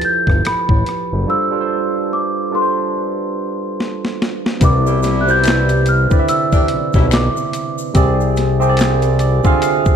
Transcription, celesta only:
0.05 0.47 G6 medium
0.47 1.31 B5 medium
1.30 2.15 E6 loud
2.13 2.55 D6 medium
2.55 4.17 C6 medium
4.65 5.23 D6 medium
5.21 5.28 F#6 medium
5.30 5.90 G6 loud
5.89 6.07 F6 loud
6.29 7.14 E6 loud
7.13 7.74 D6 medium

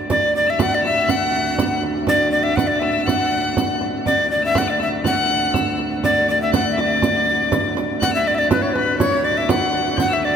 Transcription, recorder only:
0.11 0.33 D5 medium
0.36 0.51 D5 medium
0.50 0.64 E5 medium
0.62 0.76 F#5 loud
0.75 0.86 D5 medium
0.86 1.12 E5 loud
1.11 1.84 F#5 loud
2.09 2.31 D5 loud
2.31 2.45 D5 medium
2.43 2.57 E5 loud
2.56 2.69 F#5 loud
2.67 2.81 D5 medium
2.79 3.04 E5 medium
3.05 3.76 F#5 loud
4.06 4.29 D5 medium
4.31 4.43 D5 medium
4.45 4.60 E5 loud
4.58 4.72 F#5 medium
4.70 4.82 D5 medium
4.82 4.88 E5 medium
5.07 5.76 F#5 loud
6.04 6.27 D5 medium
6.30 6.41 D5 medium
6.42 6.53 E5 medium
6.54 6.71 F#5 medium
6.71 6.81 E5 medium
6.80 7.78 D5 medium
8.03 8.14 F#5 loud
8.15 8.29 E5 medium
8.28 8.36 D5 medium
8.35 8.40 E5 medium
8.39 8.51 D5 loud
8.51 8.64 B4 medium
8.62 8.75 C#5 medium
8.73 8.99 B4 medium
8.99 9.26 C#5 loud
9.25 9.39 D5 medium
9.37 9.51 E5 medium
9.50 9.99 F#5 loud
10.00 10.15 F#5 loud
10.13 10.26 E5 medium
10.25 10.36 D5 medium

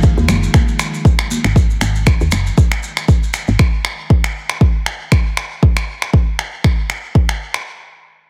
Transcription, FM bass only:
0.00 0.11 G#1 medium
0.17 0.25 D#2 medium
0.29 0.48 F#1 loud
1.45 1.76 G#1 loud
1.81 2.14 G#1 medium
2.21 2.29 D#2 medium
2.32 2.51 F#1 medium
3.48 3.56 G#1 loud

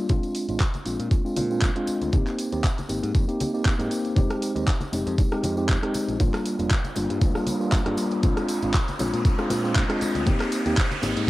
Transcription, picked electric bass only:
0.10 0.19 A#1 medium
0.48 0.57 G#1 medium
0.86 0.96 A#1 medium
1.00 1.08 A#2 loud
1.37 1.69 A#2 medium
1.88 muted picked electric bass stroke soft
2.02 2.10 D2 medium
2.13 2.23 G#1 medium
2.53 2.61 D#2 loud
2.89 2.99 G#1 medium
3.03 3.11 G#2 loud
3.15 3.24 F2 medium
3.79 3.87 G#2 loud
4.17 4.26 F1 medium
4.56 4.64 D#2 loud
4.92 5.02 F1 medium
5.06 5.15 F2 loud
5.43 5.76 F2 medium
5.94 muted picked electric bass stroke soft
6.08 6.16 A#1 medium
6.20 6.30 G1 medium
6.59 6.67 F1 loud
6.96 7.06 G1 medium
7.10 7.18 G2 loud
7.22 7.31 D2 loud
7.87 7.94 G2 loud
8.23 8.33 A#1 medium
8.63 8.71 G#1 loud
9.00 9.09 A#1 medium
9.14 9.22 A#2 loud
9.51 9.83 A#2 loud
10.02 muted picked electric bass stroke soft
10.15 10.23 D2 medium
10.27 10.36 G#1 medium
10.66 10.74 D#2 loud
11.03 11.13 G#1 medium
11.17 11.25 G#2 loud

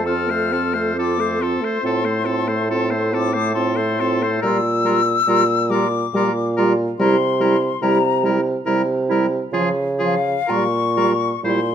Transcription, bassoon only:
0.00 1.54 F2 soft
1.84 4.39 A2 soft
4.43 5.17 A#2 medium
5.27 6.04 A#2 medium
6.14 6.90 A#2 medium
7.00 7.72 C3 medium
7.82 8.57 C3 medium
8.67 9.43 C3 medium
9.53 10.38 C#3 medium
10.50 11.32 A#2 medium
11.44 11.74 A#2 medium

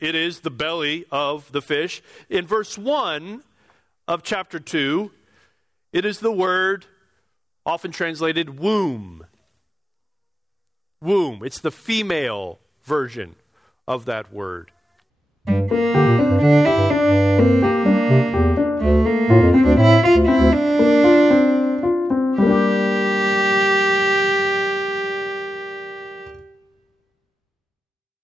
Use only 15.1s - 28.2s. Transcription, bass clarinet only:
15.47 15.66 G2 medium
15.95 16.04 D3 medium
16.07 16.16 A#2 medium
16.30 16.40 G2 medium
16.41 16.61 D3 medium
16.78 16.87 G2 medium
17.03 17.69 G2 medium
17.85 17.95 G3 medium
18.09 18.19 C3 medium
18.33 18.52 E2 medium
18.82 19.01 D2 medium
19.30 19.39 A2 medium
19.42 19.51 F2 medium
19.65 19.75 D2 medium
19.77 19.97 A2 medium
20.15 20.25 D2 medium
20.40 20.50 D2 medium

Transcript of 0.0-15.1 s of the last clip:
it is the belly of the fish. In verse 1 of chapter 2, it is the word often translated womb. Womb. It's the female version of that word.